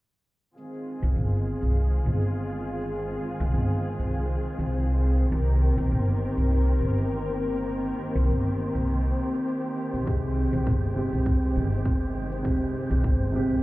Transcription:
0.57 D#3 G#3 C4 F4 G#4 C5, cabasa
0.73 cabasa
1.03 C2, cabasa
1.16 G1, cabasa
1.33 cabasa
1.62 C2, cabasa
1.76 cabasa
1.92 cabasa
2.06 G1
2.22 cabasa
2.35 cabasa
2.52 cabasa
2.81 cabasa
2.95 cabasa
3.11 cabasa
3.40 C2, cabasa
3.54 G1, cabasa
3.70 cabasa
3.99 C2, cabasa
4.13 cabasa
4.29 cabasa
4.59 C2, cabasa
4.73 cabasa
4.89 cabasa
5.18 cabasa
5.32 C2 A#3 G4 A#4, cabasa
5.48 cabasa
5.78 C2, cabasa
5.91 G1, cabasa
6.08 cabasa
6.37 C2, cabasa
6.51 cabasa
6.67 cabasa
6.80 G1
6.97 cabasa
7.11 cabasa
7.27 cabasa
7.56 cabasa
7.70 cabasa
7.86 cabasa
8.15 C2, cabasa
8.29 G1, cabasa
8.45 cabasa
8.75 C2, cabasa
8.89 cabasa
9.05 cabasa
9.34 cabasa
9.48 cabasa
9.64 cabasa
9.94 C2, cabasa
10.05 C3 G#3, kick, cabasa
10.09 G4
10.24 cabasa
10.53 C2, cabasa
10.67 G1, kick, cabasa
10.83 cabasa
10.94 C3 G#3 G4
11.12 C2, cabasa
11.26 kick, cabasa
11.42 cabasa
11.56 G1
11.72 cabasa
11.85 kick, cabasa
12.02 cabasa
12.32 cabasa
12.43 C3 G#3, kick, cabasa
12.47 G4
12.61 cabasa
12.91 C2, cabasa
13.04 G1, kick, cabasa
13.20 cabasa
13.32 C3 G#3 G4
13.50 C2, cabasa

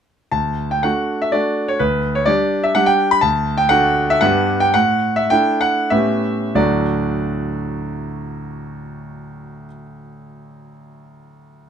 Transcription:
0.32 D2 A5
0.71 G5
0.83 A3 D4 F#4 F#5
1.22 E5
1.32 A3 D4 F#4 D5
1.68 C#5
1.79 D2 B4
2.15 C#5
2.25 G3 D4 G4 D5
2.64 E5
2.75 G3 D4 G4 F#5
2.86 G5
3.11 B5
3.21 D2 A5
3.58 G5
3.69 A3 D4 F#4 F#5
4.10 E5
4.21 G2 B3 D4 G4 F#5
4.60 G5
4.74 A2 F#5
5.16 E5
5.30 A3 D4 E4 G5
5.61 F#5
5.90 A2 B3 C#4 G4 E5
6.55 D2 A2 F#3 A3 D4 F#4 D5

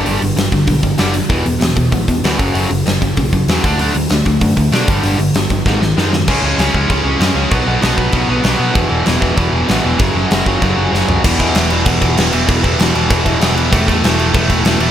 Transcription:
0.05 G1 G2 D3 G3, open hi-hat
0.21 G1 G2 D3, open hi-hat
0.36 G1 G2 D3, snare, open hi-hat
0.52 G1 G2 D3, kick, open hi-hat
0.67 B1 G2 D3, kick, open hi-hat
0.83 G1 G2 D3, kick, open hi-hat
0.98 F#1 G2 D3 G3, snare, open hi-hat
1.14 G2 D3, open hi-hat
1.29 E1 E2 B2 E3, kick, open hi-hat
1.45 E1 E2 B2, open hi-hat
1.60 E1 E2 B2, snare, open hi-hat
1.76 E1 E2 B2, kick, open hi-hat
1.92 A1 E2 B2, kick, open hi-hat
2.08 E1 E2 B2, kick, open hi-hat
2.24 D2 E2 B2 E3, snare, open hi-hat
2.39 F#1 F#2 C#3 F#3, kick, open hi-hat
2.54 F#1 F#2 C#3 F#3, open hi-hat
2.70 F#1 F#2 C#3, open hi-hat
2.86 F#1 F#2 C#3, snare, open hi-hat
3.01 F#1 F#2 C#3, kick, open hi-hat
3.17 B1 F#2 C#3, kick, open hi-hat
3.33 F#1 F#2 C#3, kick, open hi-hat
3.47 E2 F#2 C#3 F#3, snare, open hi-hat
3.64 D2 D3 A3 D4, kick, open hi-hat
3.78 D2 D3 A3 D4, open hi-hat
3.95 D2 D3 A3, open hi-hat
4.09 D2 D3 A3, snare, open hi-hat
4.26 D2 D3 A3, kick, open hi-hat
4.41 F#2 D3 A3, kick, open hi-hat
4.57 D2 D3 A3, kick, open hi-hat
4.72 B2 D3 A3 D4, snare, open hi-hat
4.88 G1 G2 D3 G3, kick, open hi-hat
5.03 G1 G2 D3 G3, open hi-hat
5.18 G1 G2 D3, open hi-hat
5.34 G1 G2 D3, snare, open hi-hat
5.50 G1 G2 D3, kick, open hi-hat
5.66 G#1 G#2 D#3 G#3, kick, snare
5.81 G#1 G#2 D#3, snare
5.97 F#2 G#2 D#3 G#3, snare
6.13 G#2 D#3, snare
6.28 C#2 C#3 G#3 C#4, kick, crash
6.43 C#2 C#3 G#3 C#4
6.58 C#2 C#3 G#3 C#4, snare, crash
6.74 C#2 C#3 G#3 C#4, kick
6.89 C#2 C#3 G#3 C#4, kick, crash
7.04 C#2 C#3 G#3 C#4
7.19 F#2 C#3 G#3 C#4, snare, crash
7.35 C#2 C#3 G#3 C#4
7.50 B1 B2 F#3 B3, kick, crash
7.67 B1 B2 F#3 B3
7.82 B1 B2 F#3 B3, snare, crash
7.97 B1 B2 F#3 B3, kick
8.12 B1 B2 F#3 B3, kick, crash
8.29 B1 B2 F#3 B3
8.43 B1 B2 F#3 B3, snare, crash
8.59 B2 F#3 B3
8.74 E1 E2 B2 E3, kick, crash
8.90 E1 E2 B2 E3
9.06 E1 E2 B2 E3, snare, crash
9.21 E1 E2 B2 E3, kick
9.37 E1 E2 B2 E3, kick, crash
9.53 E1 E2 B2 E3
9.68 A1 E2 B2 E3, snare, crash
9.84 E1 E2 B2 E3
9.99 F#1 F#2 C#3 F#3, kick, crash
10.15 F#1 F#2 C#3 F#3
10.31 F#1 F#2 C#3 F#3, snare, crash
10.46 F#1 F#2 C#3 F#3, kick
10.62 F#1 F#2 C#3 F#3, kick, crash
10.77 F#1 F#2 C#3 F#3
10.92 F#1 F#2 C#3 F#3, snare
11.07 F#2 C#3 F#3, floor tom
11.24 E1 E2 B2 E3, kick, crash
11.39 E2 B2 E3, kick, crash
11.55 E1 E2 B2 E3, snare, crash
11.70 E2 B2 E3, crash
11.85 E1 E2 B2 E3, kick, crash
12.02 E1 E2 B2 E3, kick, crash
12.17 E1 E2 B2 E3, snare, crash
12.33 E1 E2 B2 E3, crash
12.47 E1 E2 B2 E3, kick, crash
12.64 E1 E2 B2 E3, kick, crash
12.79 E1 E2 B2 E3, snare, crash
12.94 E1 E2 B2 E3, crash
13.10 E1 E2 B2 E3, kick, crash
13.25 E1 E2 B2 E3, kick, crash
13.40 E1 E2 B2 E3, snare, crash
13.56 E1 E2 B2 E3, crash
13.72 E1 A2 E3 A3, kick, crash
13.88 E2 A2 E3 A3, kick, crash
14.02 E1 A2 E3 A3, snare, crash
14.19 A2 E3 A3, crash
14.34 E1 A2 E3 A3, kick, crash
14.50 E1 A2 E3 A3, kick, crash
14.63 E1 A2 E3 A3, snare, crash
14.79 E1 A2 E3 A3, crash

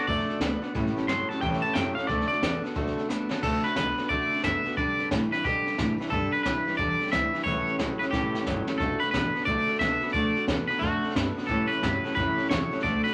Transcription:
0.07 F#2 D3 A3 D4 F#4 A4 D5, kick, snare
0.19 snare
0.28 D4 F#4 A4, muted upright bass stroke, snare
0.40 D2 D3 A3 B3 D4 F#4 A4, snare, hi-hat pedal
0.62 D3 B3 D4 F#4 A4, snare
0.75 A2 E3 G3 C#4 G4 A4, kick, snare
0.86 snare
0.96 G3 C#4 G4 A4, muted upright bass stroke, snare
1.07 G2 A2 F#3 G3 C#4 G4 C6, snare, hi-hat pedal
1.11 A4
1.29 A2 F#3 C#4 G4 A4 A5, muted upright bass stroke, snare
1.33 G3
1.41 E2 A2 E3 G3 C#4 G4 A4 G5, kick, snare
1.53 snare
1.62 C#4 G4 A4 A5, snare
1.66 G3
1.74 F#2 A2 F#3 G3 C#4 G4 A4 G5, snare, hi-hat pedal
1.95 A2 F#3 C#4 G4 A4 F5, muted upright bass stroke, snare
1.99 G3
2.07 D2 D3 A3 D4 F#4 A4 D5, kick, snare
2.21 snare
2.28 A4 D5, muted upright bass stroke
2.32 D4 F#4, snare
2.42 E2 D3 A3 B3 D4 F#4 A4, snare, hi-hat pedal
2.63 D3 B3 D4 F#4 A4, muted upright bass stroke, snare
2.75 D2 D3 A3 D4 F#4 A4, kick, snare
2.87 snare
2.97 D4 F#4 A4, muted upright bass stroke, snare
3.09 F#2 D3 A3 B3 D4 F#4 A4, snare, hi-hat pedal
3.30 D3 B3 D4 F#4 A4, muted upright bass stroke, snare
3.43 D2 D3 A3 D4 F#4 A4, kick, snare, crash
3.64 D4 F#4 A4 B4, snare
3.76 C#2 D3 A3 B3 D4 F#4 A4 B4, kick, snare, hi-hat pedal
3.98 D3 B3 D4 F#4 A4, muted upright bass stroke, snare
4.09 D2 D3 A3 D4 F#4 A4 D5, kick, snare
4.31 D4 F#4 A4, muted upright bass stroke, snare
4.38 snare
4.43 F#2 D3 A3 B3 D4 F#4 A4 E5, kick, snare, hi-hat pedal
4.65 D3 B3 D4 F#4 A4, snare
4.72 snare
4.77 G2 D3 G3 D4 G4 B4 D5, kick, snare
4.99 D4 G4 B4, muted upright bass stroke, snare
5.11 G2 A2 E3 G3 D4 G4 B4, kick, snare, hi-hat pedal
5.32 G2 E3 D4 G4 B4, muted upright bass stroke, snare
5.44 G2 B2 D3 G3 D4 G4 B4, kick, snare
5.65 D4 G4 B4, muted upright bass stroke, snare
5.72 snare
5.77 G2 A2 E3 G3 D4 G4 B4, kick, snare, hi-hat pedal
5.98 G2 E3 D4 G4 B4, muted upright bass stroke, snare
6.07 A4, snare
6.12 G2 D3 G3 D4 G4 B4, kick, snare
6.32 D4 G4 B4, snare
6.43 D2 G2 E3 G3 D4 G4 B4, kick, snare, hi-hat pedal
6.65 G2 E3 D4 G4 B4, snare
6.73 snare
6.77 E2 G2 D3 G3 D4 G4 B4 D5, kick, snare
7.00 D4 G4 B4, snare
7.06 snare
7.11 D2 G2 E3 G3 D4 G4 B4 E5, kick, snare, hi-hat pedal
7.33 G2 E3 D4 G4 B4, snare
7.40 C#5, snare
7.45 C#2 A2 E3 G3 C#4 G4 A4, kick, snare
7.67 G3 C#4 G4 A4, muted upright bass stroke, snare
7.79 B1 A2 F#3 G3 C#4 G4 A4, kick, snare, hi-hat pedal
7.99 A2 F#3 G3 C#4 G4 A4 B4, muted upright bass stroke, snare
8.11 A2 E3 G3 C#4 G4 A4, kick, snare
8.35 G3 C#4 G4 A4, snare
8.46 G1 A2 F#3 G3 C#4 G4 A4, kick, snare, hi-hat pedal
8.67 A2 F#3 C#4 G4 A4, muted upright bass stroke, snare
8.71 G3
8.78 F#1 D3 A3 D4 A4, kick, snare
8.82 F#4 A4
9.00 F#4 A4 B4, snare
9.11 A1 D3 A3 B3 D4 F#4 A4 B4, kick, snare, hi-hat pedal
9.34 D3 B3 D4 F#4 A4, snare
9.41 D3, snare
9.45 B1 D3 A3 D4 F#4 A4 D5, kick, snare
9.67 D4 F#4 A4, muted upright bass stroke, snare
9.75 snare
9.79 C#2 D3 A3 B3 D4 F#4 A4 E5, kick, snare, hi-hat pedal
10.00 D3 B3 D4 F#4 A4, snare
10.08 snare
10.13 D2 D3 A3 D4 F#4 A4 D5, kick, snare
10.35 D4 F#4 A4, muted upright bass stroke, snare
10.47 E2 D3 A3 B3 D4 F#4 A4, kick, snare, hi-hat pedal
10.68 D3 B3 D4 F#4 A4 B4, muted upright bass stroke, snare
10.76 F#4, snare
10.80 F#2 D3 A3 D4 F#4 A4, kick, snare
11.02 D4 F#4 A4, muted upright bass stroke, snare
11.10 snare
11.15 G2 D3 A3 B3 D4 F#4 A4, kick, snare, hi-hat pedal
11.21 E4
11.35 D3 B3 D4 F#4 A4, snare
11.43 A4, snare
11.48 A2 E3 G3 C#4 G4 A4, kick, snare
11.68 C#4 G4 A4 B4, muted upright bass stroke
11.72 G3, snare
11.81 G2 A2 F#3 G3 C#4 G4 A4, kick, snare, hi-hat pedal
12.03 A2 F#3 G3 C#4 G4 A4, muted upright bass stroke, snare
12.11 A2 E3 B4, snare
12.16 F#2 A2 E3 G3 C#4 G4 A4, kick, snare
12.36 G3 C#4 G4 A4, muted upright bass stroke, snare
12.45 snare
12.49 E2 A2 F#3 G3 G4 A4 C#5, kick, snare, hi-hat pedal
12.71 A2 F#3 G3 C#4 G4 A4, muted upright bass stroke, snare
12.79 D3 D5, snare
12.84 D2 D3 A3 D4 F#4 A4, kick, snare
13.04 D4 F#4 A4 B4, snare

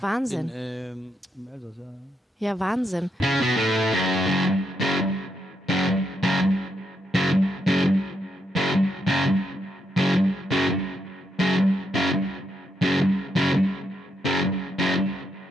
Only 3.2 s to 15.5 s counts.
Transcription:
3.22 C#3 C#4
3.40 B2 B3
3.57 A2 A3
3.92 F#2 F#3
4.27 F#2 C#3 F#3
4.80 F#2 C#3 F#3
5.69 F#2 C#3 F#3
6.23 F#2 C#3 F#3
7.15 F#2 C#3 F#3
7.67 F#2 C#3 F#3
8.56 F#2 C#3 F#3
9.07 F#2 C#3 F#3
9.97 F#2 C#3 F#3
10.51 F#2 C#3 F#3
11.39 F#2 C#3 F#3
11.95 F#2 C#3 F#3
12.82 F#2 C#3 F#3
13.36 F#2 C#3 F#3
14.25 F#2 C#3 F#3
14.79 F#2 C#3 F#3

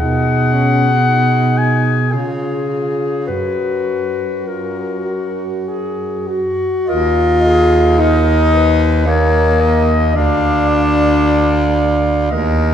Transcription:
0.00 B2 D#4 G#4 F#5
0.53 C#4
1.05 D#4
1.58 G#5
2.12 C#3 F4 G#4
2.71 F4
3.27 F#2 F#4 B4
4.46 F4 A#4
5.06 F#4
5.68 G#4
6.27 F#4
6.86 D#2 F4 A#4 D#5
7.42 G#4 D#5
7.98 D#4 A#4 D#5
8.55 B4
9.06 A#3 C#5 D#5
9.60 D#5
10.13 D2 D4 D5 F5
10.70 F5
12.30 D#2 A#4 D#5

